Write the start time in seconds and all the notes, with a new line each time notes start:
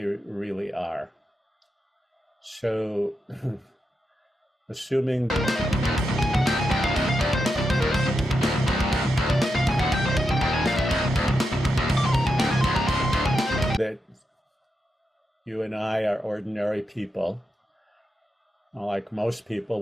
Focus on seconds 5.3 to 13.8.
5.32 C1 C2 A#4, kick
5.45 C5, muted distorted electric guitar stroke, muted picked electric bass stroke, snare, crash
5.56 C1 D#5
5.60 C2
5.72 C1 C2, kick, crash
5.83 D#1 D#2, kick
5.96 C1 C2, kick, crash
6.08 C1 C2
6.19 G#5, kick
6.23 crash
6.34 C1 C2 F#5, kick
6.45 D1 D2 G5, snare, crash
6.57 C1 C2 G#5
6.70 C1 C2 G5, kick, crash
6.83 F5, kick
6.94 C1 C2 D#5, kick, crash
7.06 C1 C2 F5
7.19 D1 D2 D5, kick, crash
7.33 C1 C2 C5, kick
7.43 D#5, muted picked electric bass stroke, muted distorted electric guitar stroke, snare, crash
7.56 C1 C2 D5
7.70 C1 C2 C5, kick, crash
7.81 D#1 D#2 A#4, kick
7.92 C1 C2 C5, kick, crash
8.06 C1 C2
8.19 kick, crash
8.30 C1 C2, kick
8.41 D1 D2, snare, crash
8.55 C1 C2
8.67 C1 C2, kick, crash
8.80 kick
8.91 C1 C2, kick, crash
9.04 C1 C2
9.17 D1 D2, kick, crash
9.30 C1 C2 D5, kick
9.42 D#5, muted picked electric bass stroke, muted distorted electric guitar stroke, snare, crash
9.55 C1 C2 F5
9.66 C1 C2 G#5, kick, crash
9.79 D#1 D#2 F#5, kick
9.92 C1 C2 G5, kick, crash
10.04 C1 C2 C5
10.17 D#5, kick, crash
10.29 C1 C2 G5, kick
10.41 D#1 D#2 G5, kick
10.53 G#5
10.65 A#1 A#2 F5, snare
10.77 E5, kick
10.89 C1 C2 D#5, kick, crash
11.03 C1 C2
11.16 D1 D2, kick, crash
11.28 C1 C2, kick
11.40 muted picked electric bass stroke, muted distorted electric guitar stroke, snare, crash
11.52 C1 C2
11.65 C1 C2, kick, crash
11.77 D#1 D#2, kick
11.89 C1 C2, kick, crash
11.97 C1 D6
12.04 C2 C6
12.13 A#5, kick, crash
12.26 C1 C2 G#5, kick
12.39 D1 D2 G5, snare, crash
12.51 C1 C2 G#5
12.61 C1 C2 C6, kick, crash
12.76 A#5, kick
12.88 C1 C2 C6, kick, crash
13.00 C1 C2
13.13 D1 D2, kick, crash
13.26 C1 C2 G#5, kick
13.36 G5, muted picked electric bass stroke, muted distorted electric guitar stroke, snare, crash
13.47 C5
13.51 C1 C2
13.58 D#5
13.62 C1 C2, kick, crash
13.70 G5